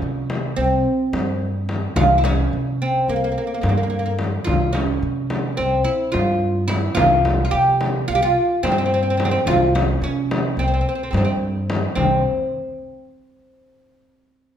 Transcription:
Already playing: C#4
0.02 C3
0.30 frame drum
0.56 C2 C4
1.13 G2, frame drum
1.69 frame drum
1.96 C2 F4, frame drum
2.18 E4
2.24 C#4, frame drum
2.53 C3
2.82 C4
3.08 C2 A#3
3.16 A#3
3.24 A#3
3.32 A#3
3.38 A#3
3.47 A#3
3.54 A#3
3.61 G2 A#3, frame drum
3.69 A#3
3.77 A#3
3.83 A#3
3.90 A#3
3.99 A#3
4.06 A#3
4.19 frame drum
4.44 C2 F4, frame drum
4.73 C#4, frame drum
5.02 C3
5.30 frame drum
5.57 C2 C4
5.84 E4
6.12 G2 F4, frame drum
6.68 E4, frame drum
6.95 C2 F4, frame drum
7.25 frame drum
7.45 F4
7.51 C3 G4
7.81 frame drum
8.08 C2 F4
8.15 G4
8.22 F4
8.63 G2 C4, frame drum
8.72 C4
8.78 C4
8.86 C4
8.94 C4
9.03 C4
9.10 C4
9.17 C4, frame drum
9.25 C4
9.31 C4
9.46 C2 F4, frame drum
9.75 C#4, frame drum
10.02 C3 C#4
10.31 frame drum
10.57 C2 C4
10.68 C4
10.74 C4
10.81 C4
10.89 C4
10.95 C4
11.03 C4
11.11 G2 C4, frame drum
11.17 C4
11.25 C4
11.70 frame drum
11.95 C2 C4, frame drum

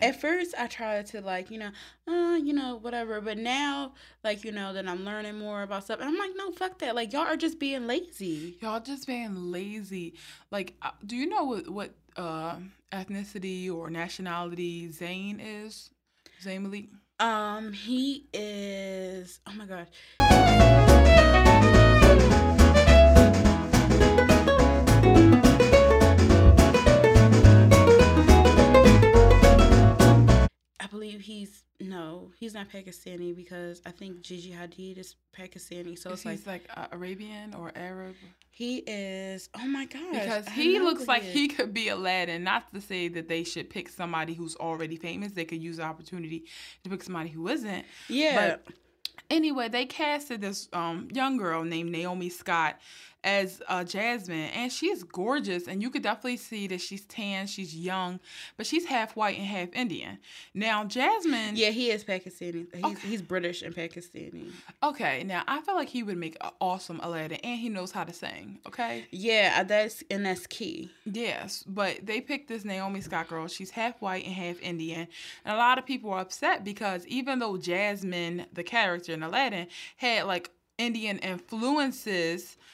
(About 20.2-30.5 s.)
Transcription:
Already playing: G#5
20.29 G#1 C#3 E3 A#3 C#4 F#4 F#5, kick, snare, hi-hat pedal
20.46 F5, snare
20.59 A#1 C#3 E3 A#3 C#4 F#4 E5, brush sweep, kick, snare
20.78 G#4
20.87 C#2 C#3 E3 A#3 C#4 E4 F#4 A#4 C#5, kick, snare, hi-hat pedal
21.05 E5, snare
21.16 B1 B2 F#3 A3 D#4 F#4 D#5, brush sweep, kick, snare
21.34 F#4
21.45 G#1 B2 F#3 A3 D#4 F#4 A4, kick, snare, hi-hat pedal
21.61 A3 B3 D#4 F#4 A4 D#5, snare
21.73 A1 B2 F#3 A3 D#4 F#4, brush sweep, kick, snare
22.01 B1 B2 F#3 A3 B3 D#4 F#4 G#4, kick, snare, hi-hat pedal
22.19 snare
22.30 E2 E3 B3 C#4 G#4, brush sweep, kick, snare
22.58 D#2 E3 B3 C#4 G#4, kick, snare, hi-hat pedal
22.74 D5, snare
22.87 C#2 E3 B3 C#4 G#4 E5, brush sweep, kick, snare
23.15 F#2 E3 G#3 B3 C#4 E4 G#4, kick, snare, hi-hat pedal
23.33 snare
23.44 E2 E3 G#3 B3 D#4 G#4, brush sweep, kick, snare
23.73 B1 E3 G#3 B3 D#4 G#4, kick, snare, hi-hat pedal
23.90 G#3 B3 D#4 E4 G#4, snare
24.00 E2 E3 G#3 B3 D#4 G#4, brush sweep, kick, snare
24.18 B4
24.29 D#2 E3 G#3 B3 D#4 G#4 D#5, kick, snare, hi-hat pedal
24.48 C#5
24.58 C#2 C#3 E3 B3 C#4 G#4 B4, brush sweep, kick, snare
24.87 A1 C#3 E3 B3 C#4 G#4, kick, snare, hi-hat pedal
25.02 G#3 B3 C#4 E4 F#4 G#4
25.14 G#1 C#3 E3 B3 C#4 E4 G#4, brush sweep, kick, snare
25.32 B3, muted upright bass stroke
25.43 B1 C#3 E3 B3 C#4 G#4, kick, snare, hi-hat pedal
25.60 B4, snare
25.71 C#2 C#3 E3 A3 C#4 F#4 C#5, brush sweep, kick, snare
25.90 A4
26.00 F2 C#3 E3 A3 C#4 F#4, kick, snare, hi-hat pedal
26.18 A3 C#4 E4 F#4 A4, snare
26.29 F#2 C#3 E3 A3 C#4 F#4, brush sweep, kick, snare
26.46 kick
26.57 E2 C#3 E3 A3 C#4 F#4, kick, snare, hi-hat pedal
26.74 B4, snare
26.86 B2 F#3 A3 D#4 F#4 D5, brush sweep, kick, snare
27.04 A4
27.14 A2 B2 F#3 A3 D#4 F#4, kick, snare, hi-hat pedal
27.31 B3 C#4 D#4 F#4 A4, snare
27.43 G#2 B2 F#3 A3 D#4 F#4, brush sweep, kick, snare
27.71 F#2 B2 F#3 A3 D#4 F#4 C#5, kick, snare, hi-hat pedal
27.87 A#4, snare
27.99 E2 E3 G#3 B3 D#4 G#4 B4, brush sweep, kick, snare
28.17 D#4
28.27 D#2 E3 G#3 B3 D#4 F#4 G#4, kick, snare, hi-hat pedal
28.45 B3 D#4 E4 G#4 B4, snare
28.56 B1 E3 G#3 B3 D#4 G#4 C#5, brush sweep, kick, snare
28.74 C5
28.83 G#1 E3 G#3 B3 D#4 G#4 B4, kick, snare, hi-hat pedal
29.02 A4, muted upright bass stroke
29.13 F#1 C#3 E3 A#3 C#4 F#4 A#4, brush sweep, kick, snare
29.31 B4
29.41 E1 C#3 E3 A#3 C#4 F#4 C#5, kick, snare, hi-hat pedal
29.59 A#3 C#4 E4 F#4 A#4 E5, snare
29.70 G#1 C#3 E3 A#3 C#4 F#4, brush sweep, kick, snare
29.89 muted upright bass stroke
29.99 A#1 C#3 E3 A#3 C#4 E4 F#4 A#4, kick, snare, hi-hat pedal
30.27 B1 B2 F#3 A3 D#4 F#4, brush sweep, kick, snare
30.45 kick

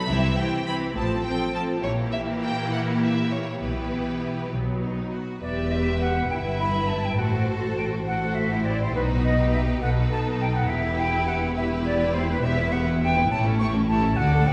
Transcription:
0.08 C2 C3 E3 C4 E4 G4 E5
0.37 E3 C4 E4 G4 G5
0.66 E3 C4 E4 G4 B5
0.95 A1 A2 F3 C4 A4 A5
1.24 F3 C4 A4 G5
1.53 F3 C4 A4 A5
1.83 A#1 A#2 E3 A#3 E4 G4 C#5
2.12 E5
2.42 G5
2.72 F#5
3.02 E5
3.32 C#5
3.61 B1 B2 E3 B3 E4 G4 B4
4.52 B1 B2 F#3 B3
4.81 D#4
5.12 F#4
5.41 E1 E2 G4 B4 D5 E5
5.72 E5
6.01 F#5
6.30 G1 G2 E4 B4 E5 G5
6.60 B5
6.89 A5
7.05 G5
7.18 A1 A2 F#4 A4 C5 F#5
7.49 A5
7.78 G5
8.06 F#4 A4 C5 F#5
8.37 E5
8.50 E4 G4
8.65 D5
8.81 C5
8.95 B1 B2 D#4 F#4 B4
9.24 D#5
9.39 G4
9.54 E5
9.83 B1 B2 D#4 A4 B4 F#5
10.12 A5
10.41 G5
10.56 F#5
10.70 E1 E2 E4 G4 B4 E5
10.99 G5
11.28 F#5
11.57 E4 G4 B4 E5
11.85 D5
12.15 C5
12.30 B4
12.43 E1 E2 B3 G4 E5
12.58 E4 B4
12.72 B3 G4 E5 F#5
12.86 E4 B4
13.01 B3 G4 E5 G5
13.16 E4 B4
13.30 A1 A2 E4 G4 C#5 A5
13.45 C#4 E4 A4
13.60 E4 G4 C#5 C#6
13.74 C#4 E4 A4
13.89 E4 G4 C#5 A5
14.03 C#4 E4 A4
14.17 D2 A3 F#4 D5 F#5
14.32 D4 A4
14.46 A3 F#4 D5 G5

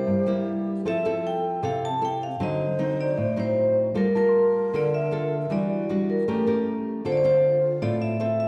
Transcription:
Already playing: G4 C5
0.07 G2
0.26 G3 A#3 E4
0.85 F3 C4 E4 A4 E5
1.05 C4 E4 A4
1.27 G5
1.63 C3 C4 E4 A4 F5
1.85 A5
2.01 C4 E4 A4 G5
2.23 F5
2.40 D3 F#3 C4 D#4 C5 D#5
2.79 F#3 C4 D#4
3.01 D5
3.17 A2
3.36 F#3 C4 D#4 C5
3.94 G3 A#3 F4 A4 A#4
4.15 A#3 F4 A#4 A5
4.29 C6
4.73 D3 A#3 F4 A4 D5
4.94 E5
5.11 A#3 F4 A4
5.50 E3 G3 D4 F#4 D5
5.70 D5
5.89 G3 D4 F#4
6.10 A#4
6.27 A3 C#4 G4 A#4
6.47 C#4 G4 A#4
7.03 D3 C4 F4 A4 C5
7.12 D5
7.17 C5
7.24 C4 F4 A4 C5
7.82 A2 C4 F4 A4 D5
8.02 E5
8.20 C4 F4 A4 E5
8.40 E5

